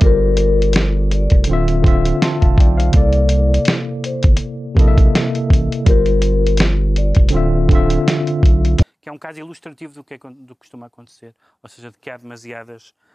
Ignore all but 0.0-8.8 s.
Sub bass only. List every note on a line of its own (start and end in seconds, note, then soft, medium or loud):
0.02 1.28 G1 loud
1.32 1.46 F1 medium
1.49 2.13 D1 medium
2.43 2.56 E1 medium
2.58 2.90 B1 medium
2.94 3.59 C2 loud
4.25 4.39 G1 medium
4.77 5.09 A#1 medium
5.50 5.69 A1 medium
5.87 7.13 G1 loud
7.17 7.31 F1 medium
7.34 7.98 D1 loud
8.43 8.76 B1 loud